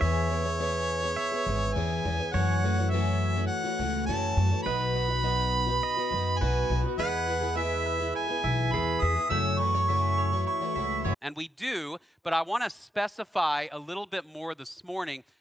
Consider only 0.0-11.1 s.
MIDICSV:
0, 0, Header, 1, 6, 480
1, 0, Start_track
1, 0, Tempo, 581395
1, 7, Time_signature, 4, 2, 24, 8
1, 9202, End_track
2, 0, Start_track
2, 0, Title_t, "Harmonica"
2, 0, Program_c, 0, 22
2, 0, Note_on_c, 0, 73, 103
2, 1433, Note_on_c, 0, 80, 98
2, 1445, Note_off_c, 0, 73, 0
2, 1922, Note_on_c, 0, 78, 97
2, 1934, Note_off_c, 0, 80, 0
2, 2394, Note_on_c, 0, 76, 97
2, 2406, Note_off_c, 0, 78, 0
2, 2858, Note_off_c, 0, 76, 0
2, 2863, Note_on_c, 0, 78, 101
2, 3323, Note_off_c, 0, 78, 0
2, 3351, Note_on_c, 0, 81, 102
2, 3807, Note_off_c, 0, 81, 0
2, 3821, Note_on_c, 0, 83, 115
2, 5269, Note_on_c, 0, 80, 96
2, 5281, Note_off_c, 0, 83, 0
2, 5624, Note_off_c, 0, 80, 0
2, 5764, Note_on_c, 0, 78, 102
2, 6247, Note_on_c, 0, 76, 92
2, 6259, Note_off_c, 0, 78, 0
2, 6727, Note_off_c, 0, 76, 0
2, 6733, Note_on_c, 0, 80, 93
2, 7199, Note_on_c, 0, 83, 97
2, 7211, Note_off_c, 0, 80, 0
2, 7439, Note_on_c, 0, 87, 97
2, 7451, Note_off_c, 0, 83, 0
2, 7672, Note_off_c, 0, 87, 0
2, 7677, Note_on_c, 0, 88, 111
2, 7914, Note_on_c, 0, 85, 119
2, 7927, Note_off_c, 0, 88, 0
2, 8636, Note_off_c, 0, 85, 0
2, 8641, Note_on_c, 0, 85, 95
2, 9202, Note_off_c, 0, 85, 0
2, 9202, End_track
3, 0, Start_track
3, 0, Title_t, "Mandolin"
3, 0, Program_c, 1, 25
3, 5770, Note_on_c, 1, 56, 87
3, 6005, Note_on_c, 1, 71, 63
3, 6250, Note_on_c, 1, 76, 62
3, 6476, Note_off_c, 1, 71, 0
3, 6485, Note_on_c, 1, 71, 62
3, 6729, Note_on_c, 1, 64, 69
3, 6956, Note_off_c, 1, 76, 0
3, 6966, Note_on_c, 1, 76, 69
3, 7199, Note_off_c, 1, 71, 0
3, 7209, Note_on_c, 1, 71, 62
3, 7435, Note_off_c, 1, 76, 0
3, 7445, Note_on_c, 1, 76, 71
3, 7683, Note_off_c, 1, 56, 0
3, 7686, Note_on_c, 1, 57, 87
3, 7734, Note_off_c, 1, 76, 0
3, 7735, Note_off_c, 1, 64, 0
3, 7736, Note_off_c, 1, 71, 0
3, 7922, Note_on_c, 1, 71, 64
3, 8044, Note_off_c, 1, 71, 0
3, 8044, Note_on_c, 1, 73, 49
3, 8159, Note_on_c, 1, 76, 68
3, 8392, Note_off_c, 1, 73, 0
3, 8402, Note_on_c, 1, 73, 64
3, 8640, Note_on_c, 1, 64, 73
3, 8869, Note_off_c, 1, 76, 0
3, 8878, Note_on_c, 1, 76, 73
3, 9107, Note_off_c, 1, 73, 0
3, 9117, Note_on_c, 1, 73, 70
3, 9202, Note_off_c, 1, 57, 0
3, 9202, Note_off_c, 1, 64, 0
3, 9202, Note_off_c, 1, 73, 0
3, 9202, Note_off_c, 1, 76, 0
3, 9202, End_track
4, 0, Start_track
4, 0, Title_t, "Pedal steel guitar"
4, 0, Program_c, 2, 26
4, 6, Note_on_c, 2, 76, 99
4, 935, Note_off_c, 2, 76, 0
4, 961, Note_on_c, 2, 76, 100
4, 1893, Note_off_c, 2, 76, 0
4, 1933, Note_on_c, 2, 73, 94
4, 3848, Note_on_c, 2, 71, 92
4, 3909, Note_off_c, 2, 73, 0
4, 4815, Note_on_c, 2, 75, 90
4, 4837, Note_off_c, 2, 71, 0
4, 5259, Note_off_c, 2, 75, 0
4, 5294, Note_on_c, 2, 71, 84
4, 5766, Note_off_c, 2, 71, 0
4, 5776, Note_on_c, 2, 71, 86
4, 7215, Note_on_c, 2, 68, 65
4, 7254, Note_off_c, 2, 71, 0
4, 7657, Note_off_c, 2, 68, 0
4, 9202, End_track
5, 0, Start_track
5, 0, Title_t, "Twelve-string acoustic guitar"
5, 0, Program_c, 3, 25
5, 14, Note_on_c, 3, 52, 80
5, 17, Note_on_c, 3, 59, 81
5, 19, Note_on_c, 3, 61, 82
5, 26, Note_on_c, 3, 68, 88
5, 235, Note_off_c, 3, 52, 0
5, 245, Note_on_c, 3, 52, 62
5, 246, Note_off_c, 3, 59, 0
5, 250, Note_off_c, 3, 61, 0
5, 256, Note_on_c, 3, 59, 67
5, 257, Note_off_c, 3, 68, 0
5, 259, Note_on_c, 3, 61, 67
5, 268, Note_on_c, 3, 68, 65
5, 354, Note_off_c, 3, 68, 0
5, 363, Note_off_c, 3, 61, 0
5, 364, Note_on_c, 3, 68, 59
5, 367, Note_off_c, 3, 52, 0
5, 372, Note_off_c, 3, 59, 0
5, 373, Note_on_c, 3, 61, 49
5, 383, Note_on_c, 3, 59, 45
5, 486, Note_off_c, 3, 68, 0
5, 487, Note_off_c, 3, 59, 0
5, 490, Note_off_c, 3, 61, 0
5, 490, Note_on_c, 3, 52, 76
5, 496, Note_on_c, 3, 59, 86
5, 499, Note_on_c, 3, 61, 85
5, 501, Note_on_c, 3, 68, 87
5, 839, Note_off_c, 3, 68, 0
5, 848, Note_off_c, 3, 61, 0
5, 849, Note_off_c, 3, 52, 0
5, 849, Note_on_c, 3, 68, 59
5, 853, Note_off_c, 3, 59, 0
5, 858, Note_on_c, 3, 61, 56
5, 869, Note_on_c, 3, 59, 50
5, 1078, Note_off_c, 3, 68, 0
5, 1087, Note_off_c, 3, 61, 0
5, 1088, Note_on_c, 3, 68, 61
5, 1096, Note_off_c, 3, 59, 0
5, 1097, Note_on_c, 3, 61, 57
5, 1106, Note_on_c, 3, 59, 56
5, 1206, Note_off_c, 3, 59, 0
5, 1208, Note_off_c, 3, 68, 0
5, 1208, Note_on_c, 3, 52, 62
5, 1213, Note_off_c, 3, 61, 0
5, 1215, Note_on_c, 3, 59, 67
5, 1223, Note_on_c, 3, 61, 68
5, 1225, Note_on_c, 3, 68, 70
5, 1438, Note_off_c, 3, 52, 0
5, 1444, Note_off_c, 3, 59, 0
5, 1448, Note_on_c, 3, 52, 75
5, 1451, Note_off_c, 3, 61, 0
5, 1453, Note_on_c, 3, 59, 87
5, 1457, Note_off_c, 3, 68, 0
5, 1461, Note_on_c, 3, 61, 88
5, 1466, Note_on_c, 3, 68, 89
5, 1684, Note_off_c, 3, 52, 0
5, 1691, Note_off_c, 3, 59, 0
5, 1694, Note_on_c, 3, 52, 67
5, 1695, Note_off_c, 3, 61, 0
5, 1698, Note_off_c, 3, 68, 0
5, 1701, Note_on_c, 3, 59, 64
5, 1709, Note_on_c, 3, 61, 70
5, 1712, Note_on_c, 3, 68, 65
5, 1803, Note_off_c, 3, 68, 0
5, 1811, Note_off_c, 3, 61, 0
5, 1812, Note_off_c, 3, 52, 0
5, 1813, Note_on_c, 3, 68, 55
5, 1815, Note_off_c, 3, 59, 0
5, 1821, Note_on_c, 3, 61, 50
5, 1830, Note_on_c, 3, 59, 47
5, 1924, Note_on_c, 3, 42, 74
5, 1927, Note_off_c, 3, 61, 0
5, 1927, Note_on_c, 3, 49, 77
5, 1928, Note_on_c, 3, 52, 79
5, 1931, Note_off_c, 3, 68, 0
5, 1932, Note_off_c, 3, 59, 0
5, 1935, Note_on_c, 3, 57, 82
5, 1937, Note_on_c, 3, 61, 88
5, 1939, Note_on_c, 3, 66, 78
5, 2159, Note_off_c, 3, 52, 0
5, 2167, Note_off_c, 3, 42, 0
5, 2168, Note_off_c, 3, 49, 0
5, 2169, Note_off_c, 3, 57, 0
5, 2169, Note_on_c, 3, 52, 62
5, 2173, Note_off_c, 3, 61, 0
5, 2174, Note_off_c, 3, 66, 0
5, 2179, Note_on_c, 3, 57, 74
5, 2182, Note_on_c, 3, 61, 70
5, 2189, Note_on_c, 3, 66, 74
5, 2284, Note_off_c, 3, 66, 0
5, 2289, Note_off_c, 3, 52, 0
5, 2292, Note_off_c, 3, 61, 0
5, 2294, Note_off_c, 3, 57, 0
5, 2294, Note_on_c, 3, 66, 54
5, 2302, Note_on_c, 3, 61, 52
5, 2305, Note_on_c, 3, 57, 50
5, 2311, Note_on_c, 3, 52, 48
5, 2412, Note_off_c, 3, 66, 0
5, 2413, Note_off_c, 3, 52, 0
5, 2415, Note_off_c, 3, 61, 0
5, 2417, Note_off_c, 3, 57, 0
5, 2420, Note_on_c, 3, 42, 80
5, 2421, Note_on_c, 3, 49, 78
5, 2423, Note_on_c, 3, 52, 81
5, 2426, Note_on_c, 3, 61, 89
5, 2427, Note_on_c, 3, 57, 90
5, 2430, Note_on_c, 3, 66, 85
5, 2762, Note_off_c, 3, 66, 0
5, 2768, Note_off_c, 3, 61, 0
5, 2772, Note_on_c, 3, 66, 52
5, 2775, Note_off_c, 3, 42, 0
5, 2775, Note_off_c, 3, 49, 0
5, 2776, Note_off_c, 3, 52, 0
5, 2776, Note_off_c, 3, 57, 0
5, 2778, Note_on_c, 3, 61, 48
5, 2786, Note_on_c, 3, 57, 47
5, 2788, Note_on_c, 3, 52, 40
5, 2997, Note_off_c, 3, 66, 0
5, 3005, Note_off_c, 3, 61, 0
5, 3007, Note_on_c, 3, 66, 54
5, 3013, Note_off_c, 3, 57, 0
5, 3014, Note_on_c, 3, 61, 55
5, 3016, Note_off_c, 3, 52, 0
5, 3023, Note_on_c, 3, 57, 51
5, 3026, Note_on_c, 3, 52, 48
5, 3122, Note_off_c, 3, 52, 0
5, 3127, Note_off_c, 3, 57, 0
5, 3128, Note_off_c, 3, 66, 0
5, 3129, Note_off_c, 3, 61, 0
5, 3132, Note_on_c, 3, 52, 64
5, 3137, Note_on_c, 3, 57, 68
5, 3139, Note_on_c, 3, 61, 61
5, 3146, Note_on_c, 3, 66, 70
5, 3365, Note_off_c, 3, 52, 0
5, 3367, Note_off_c, 3, 57, 0
5, 3367, Note_on_c, 3, 42, 82
5, 3369, Note_off_c, 3, 61, 0
5, 3372, Note_off_c, 3, 66, 0
5, 3373, Note_on_c, 3, 49, 87
5, 3375, Note_on_c, 3, 52, 88
5, 3377, Note_on_c, 3, 57, 91
5, 3379, Note_on_c, 3, 61, 89
5, 3382, Note_on_c, 3, 66, 88
5, 3594, Note_off_c, 3, 52, 0
5, 3600, Note_off_c, 3, 57, 0
5, 3604, Note_on_c, 3, 52, 65
5, 3608, Note_off_c, 3, 42, 0
5, 3608, Note_off_c, 3, 61, 0
5, 3610, Note_off_c, 3, 66, 0
5, 3610, Note_on_c, 3, 57, 60
5, 3611, Note_off_c, 3, 49, 0
5, 3618, Note_on_c, 3, 61, 65
5, 3620, Note_on_c, 3, 66, 67
5, 3716, Note_off_c, 3, 66, 0
5, 3723, Note_off_c, 3, 61, 0
5, 3726, Note_on_c, 3, 66, 53
5, 3727, Note_off_c, 3, 52, 0
5, 3728, Note_off_c, 3, 57, 0
5, 3733, Note_on_c, 3, 61, 50
5, 3738, Note_on_c, 3, 57, 51
5, 3743, Note_on_c, 3, 52, 40
5, 3839, Note_on_c, 3, 47, 84
5, 3842, Note_off_c, 3, 52, 0
5, 3842, Note_off_c, 3, 66, 0
5, 3843, Note_off_c, 3, 57, 0
5, 3845, Note_on_c, 3, 54, 80
5, 3846, Note_on_c, 3, 59, 81
5, 3847, Note_off_c, 3, 61, 0
5, 3851, Note_on_c, 3, 63, 88
5, 3852, Note_on_c, 3, 66, 81
5, 4070, Note_off_c, 3, 54, 0
5, 4076, Note_off_c, 3, 59, 0
5, 4080, Note_off_c, 3, 63, 0
5, 4080, Note_on_c, 3, 54, 67
5, 4084, Note_off_c, 3, 47, 0
5, 4085, Note_off_c, 3, 66, 0
5, 4086, Note_on_c, 3, 59, 63
5, 4090, Note_on_c, 3, 63, 67
5, 4095, Note_on_c, 3, 66, 64
5, 4189, Note_off_c, 3, 66, 0
5, 4199, Note_on_c, 3, 66, 50
5, 4201, Note_off_c, 3, 63, 0
5, 4205, Note_off_c, 3, 54, 0
5, 4208, Note_off_c, 3, 59, 0
5, 4211, Note_on_c, 3, 63, 46
5, 4217, Note_on_c, 3, 59, 48
5, 4314, Note_off_c, 3, 59, 0
5, 4316, Note_off_c, 3, 63, 0
5, 4316, Note_off_c, 3, 66, 0
5, 4317, Note_on_c, 3, 47, 83
5, 4319, Note_on_c, 3, 54, 75
5, 4324, Note_on_c, 3, 59, 81
5, 4326, Note_on_c, 3, 63, 82
5, 4326, Note_on_c, 3, 66, 88
5, 4666, Note_off_c, 3, 66, 0
5, 4676, Note_on_c, 3, 66, 53
5, 4680, Note_off_c, 3, 63, 0
5, 4683, Note_off_c, 3, 47, 0
5, 4684, Note_off_c, 3, 54, 0
5, 4686, Note_off_c, 3, 59, 0
5, 4690, Note_on_c, 3, 63, 56
5, 4697, Note_on_c, 3, 59, 54
5, 4915, Note_off_c, 3, 66, 0
5, 4925, Note_on_c, 3, 66, 57
5, 4926, Note_off_c, 3, 63, 0
5, 4933, Note_off_c, 3, 59, 0
5, 4936, Note_on_c, 3, 63, 60
5, 4944, Note_on_c, 3, 59, 47
5, 5040, Note_off_c, 3, 59, 0
5, 5040, Note_on_c, 3, 54, 63
5, 5045, Note_off_c, 3, 63, 0
5, 5047, Note_off_c, 3, 66, 0
5, 5050, Note_on_c, 3, 59, 68
5, 5055, Note_on_c, 3, 63, 70
5, 5060, Note_on_c, 3, 66, 68
5, 5281, Note_off_c, 3, 54, 0
5, 5283, Note_off_c, 3, 59, 0
5, 5286, Note_off_c, 3, 63, 0
5, 5288, Note_off_c, 3, 66, 0
5, 5290, Note_on_c, 3, 47, 77
5, 5291, Note_on_c, 3, 54, 85
5, 5293, Note_on_c, 3, 59, 84
5, 5296, Note_on_c, 3, 63, 80
5, 5298, Note_on_c, 3, 66, 96
5, 5519, Note_off_c, 3, 54, 0
5, 5525, Note_off_c, 3, 59, 0
5, 5529, Note_off_c, 3, 47, 0
5, 5529, Note_on_c, 3, 54, 61
5, 5532, Note_off_c, 3, 63, 0
5, 5533, Note_off_c, 3, 66, 0
5, 5535, Note_on_c, 3, 59, 58
5, 5543, Note_on_c, 3, 63, 66
5, 5549, Note_on_c, 3, 66, 71
5, 5634, Note_off_c, 3, 66, 0
5, 5643, Note_on_c, 3, 66, 52
5, 5647, Note_off_c, 3, 63, 0
5, 5649, Note_off_c, 3, 54, 0
5, 5652, Note_off_c, 3, 59, 0
5, 5657, Note_on_c, 3, 63, 48
5, 5663, Note_on_c, 3, 59, 43
5, 5760, Note_off_c, 3, 59, 0
5, 5765, Note_on_c, 3, 52, 78
5, 5766, Note_off_c, 3, 66, 0
5, 5769, Note_on_c, 3, 59, 80
5, 5771, Note_off_c, 3, 63, 0
5, 5775, Note_on_c, 3, 64, 85
5, 5778, Note_on_c, 3, 68, 79
5, 5995, Note_off_c, 3, 52, 0
5, 6005, Note_off_c, 3, 59, 0
5, 6005, Note_on_c, 3, 52, 69
5, 6011, Note_off_c, 3, 64, 0
5, 6013, Note_off_c, 3, 68, 0
5, 6015, Note_on_c, 3, 59, 62
5, 6021, Note_on_c, 3, 64, 66
5, 6025, Note_on_c, 3, 68, 66
5, 6106, Note_off_c, 3, 68, 0
5, 6116, Note_on_c, 3, 68, 52
5, 6117, Note_off_c, 3, 64, 0
5, 6124, Note_off_c, 3, 59, 0
5, 6127, Note_off_c, 3, 52, 0
5, 6127, Note_on_c, 3, 64, 50
5, 6134, Note_on_c, 3, 59, 50
5, 6227, Note_off_c, 3, 59, 0
5, 6234, Note_on_c, 3, 52, 76
5, 6235, Note_off_c, 3, 64, 0
5, 6237, Note_on_c, 3, 59, 87
5, 6238, Note_off_c, 3, 68, 0
5, 6245, Note_on_c, 3, 64, 79
5, 6248, Note_on_c, 3, 68, 87
5, 6590, Note_off_c, 3, 68, 0
5, 6599, Note_off_c, 3, 64, 0
5, 6600, Note_on_c, 3, 68, 54
5, 6601, Note_off_c, 3, 52, 0
5, 6602, Note_off_c, 3, 59, 0
5, 6609, Note_on_c, 3, 64, 43
5, 6619, Note_on_c, 3, 59, 40
5, 6827, Note_off_c, 3, 68, 0
5, 6836, Note_on_c, 3, 68, 56
5, 6838, Note_off_c, 3, 64, 0
5, 6847, Note_off_c, 3, 59, 0
5, 6848, Note_on_c, 3, 64, 53
5, 6857, Note_on_c, 3, 59, 43
5, 6959, Note_off_c, 3, 59, 0
5, 6959, Note_on_c, 3, 52, 55
5, 6962, Note_off_c, 3, 68, 0
5, 6963, Note_off_c, 3, 64, 0
5, 6968, Note_on_c, 3, 59, 52
5, 6973, Note_on_c, 3, 64, 66
5, 6977, Note_on_c, 3, 68, 58
5, 7193, Note_off_c, 3, 52, 0
5, 7198, Note_off_c, 3, 59, 0
5, 7201, Note_off_c, 3, 64, 0
5, 7202, Note_on_c, 3, 52, 82
5, 7208, Note_on_c, 3, 59, 86
5, 7209, Note_off_c, 3, 68, 0
5, 7211, Note_on_c, 3, 64, 83
5, 7219, Note_on_c, 3, 68, 78
5, 7431, Note_off_c, 3, 52, 0
5, 7437, Note_off_c, 3, 59, 0
5, 7441, Note_on_c, 3, 52, 60
5, 7444, Note_off_c, 3, 64, 0
5, 7447, Note_on_c, 3, 59, 62
5, 7453, Note_off_c, 3, 68, 0
5, 7454, Note_on_c, 3, 64, 65
5, 7462, Note_on_c, 3, 68, 70
5, 7552, Note_off_c, 3, 68, 0
5, 7561, Note_off_c, 3, 64, 0
5, 7562, Note_on_c, 3, 68, 49
5, 7564, Note_off_c, 3, 52, 0
5, 7567, Note_off_c, 3, 59, 0
5, 7570, Note_on_c, 3, 64, 51
5, 7579, Note_on_c, 3, 59, 41
5, 7672, Note_on_c, 3, 42, 72
5, 7673, Note_on_c, 3, 49, 84
5, 7676, Note_off_c, 3, 59, 0
5, 7679, Note_on_c, 3, 57, 83
5, 7680, Note_off_c, 3, 68, 0
5, 7681, Note_off_c, 3, 64, 0
5, 7681, Note_on_c, 3, 52, 76
5, 7683, Note_on_c, 3, 66, 89
5, 7684, Note_on_c, 3, 61, 95
5, 7911, Note_off_c, 3, 52, 0
5, 7919, Note_off_c, 3, 42, 0
5, 7919, Note_off_c, 3, 49, 0
5, 7920, Note_off_c, 3, 57, 0
5, 7920, Note_on_c, 3, 52, 63
5, 7925, Note_off_c, 3, 61, 0
5, 7925, Note_off_c, 3, 66, 0
5, 7930, Note_on_c, 3, 57, 68
5, 7936, Note_on_c, 3, 61, 71
5, 7943, Note_on_c, 3, 66, 75
5, 8036, Note_off_c, 3, 66, 0
5, 8043, Note_off_c, 3, 52, 0
5, 8044, Note_off_c, 3, 61, 0
5, 8046, Note_on_c, 3, 66, 58
5, 8048, Note_off_c, 3, 57, 0
5, 8054, Note_on_c, 3, 61, 52
5, 8061, Note_on_c, 3, 57, 51
5, 8068, Note_on_c, 3, 52, 44
5, 8158, Note_off_c, 3, 52, 0
5, 8158, Note_off_c, 3, 57, 0
5, 8162, Note_on_c, 3, 42, 72
5, 8163, Note_off_c, 3, 61, 0
5, 8163, Note_off_c, 3, 66, 0
5, 8164, Note_on_c, 3, 49, 78
5, 8168, Note_on_c, 3, 52, 89
5, 8168, Note_on_c, 3, 57, 91
5, 8173, Note_on_c, 3, 61, 86
5, 8173, Note_on_c, 3, 66, 83
5, 8512, Note_off_c, 3, 66, 0
5, 8520, Note_off_c, 3, 61, 0
5, 8522, Note_on_c, 3, 66, 56
5, 8523, Note_off_c, 3, 42, 0
5, 8525, Note_off_c, 3, 49, 0
5, 8527, Note_off_c, 3, 52, 0
5, 8527, Note_off_c, 3, 57, 0
5, 8529, Note_on_c, 3, 61, 56
5, 8536, Note_on_c, 3, 57, 49
5, 8539, Note_on_c, 3, 52, 45
5, 8750, Note_off_c, 3, 66, 0
5, 8760, Note_off_c, 3, 61, 0
5, 8760, Note_on_c, 3, 66, 54
5, 8766, Note_off_c, 3, 57, 0
5, 8770, Note_off_c, 3, 52, 0
5, 8770, Note_on_c, 3, 61, 55
5, 8776, Note_on_c, 3, 57, 51
5, 8780, Note_on_c, 3, 52, 47
5, 8871, Note_off_c, 3, 52, 0
5, 8880, Note_off_c, 3, 57, 0
5, 8881, Note_on_c, 3, 52, 59
5, 8883, Note_off_c, 3, 66, 0
5, 8884, Note_off_c, 3, 61, 0
5, 8890, Note_on_c, 3, 57, 57
5, 8894, Note_on_c, 3, 61, 57
5, 8898, Note_on_c, 3, 66, 71
5, 9114, Note_off_c, 3, 52, 0
5, 9115, Note_off_c, 3, 61, 0
5, 9116, Note_on_c, 3, 42, 86
5, 9118, Note_off_c, 3, 57, 0
5, 9121, Note_off_c, 3, 66, 0
5, 9122, Note_on_c, 3, 49, 78
5, 9124, Note_on_c, 3, 52, 86
5, 9125, Note_on_c, 3, 61, 83
5, 9128, Note_on_c, 3, 57, 85
5, 9131, Note_on_c, 3, 66, 97
5, 9202, Note_off_c, 3, 42, 0
5, 9202, Note_off_c, 3, 49, 0
5, 9202, Note_off_c, 3, 52, 0
5, 9202, Note_off_c, 3, 57, 0
5, 9202, Note_off_c, 3, 61, 0
5, 9202, Note_off_c, 3, 66, 0
5, 9202, End_track
6, 0, Start_track
6, 0, Title_t, "Upright bass"
6, 0, Program_c, 4, 32
6, 11, Note_on_c, 4, 40, 97
6, 937, Note_off_c, 4, 40, 0
6, 1208, Note_on_c, 4, 32, 92
6, 1437, Note_off_c, 4, 32, 0
6, 1453, Note_on_c, 4, 40, 88
6, 1679, Note_off_c, 4, 40, 0
6, 1693, Note_on_c, 4, 40, 109
6, 1805, Note_off_c, 4, 40, 0
6, 1935, Note_on_c, 4, 42, 103
6, 2859, Note_off_c, 4, 42, 0
6, 3130, Note_on_c, 4, 37, 94
6, 3358, Note_off_c, 4, 37, 0
6, 3370, Note_on_c, 4, 42, 86
6, 3598, Note_off_c, 4, 42, 0
6, 3607, Note_on_c, 4, 42, 100
6, 3722, Note_off_c, 4, 42, 0
6, 3846, Note_on_c, 4, 35, 98
6, 4774, Note_off_c, 4, 35, 0
6, 5047, Note_on_c, 4, 42, 91
6, 5276, Note_off_c, 4, 42, 0
6, 5290, Note_on_c, 4, 35, 81
6, 5517, Note_off_c, 4, 35, 0
6, 5527, Note_on_c, 4, 35, 94
6, 5642, Note_off_c, 4, 35, 0
6, 5763, Note_on_c, 4, 40, 98
6, 6692, Note_off_c, 4, 40, 0
6, 6968, Note_on_c, 4, 35, 93
6, 7196, Note_off_c, 4, 35, 0
6, 7210, Note_on_c, 4, 40, 91
6, 7436, Note_off_c, 4, 40, 0
6, 7448, Note_on_c, 4, 40, 102
6, 7561, Note_off_c, 4, 40, 0
6, 7686, Note_on_c, 4, 42, 95
6, 8612, Note_off_c, 4, 42, 0
6, 8882, Note_on_c, 4, 37, 91
6, 9111, Note_off_c, 4, 37, 0
6, 9124, Note_on_c, 4, 42, 92
6, 9202, Note_off_c, 4, 42, 0
6, 9202, End_track
0, 0, End_of_file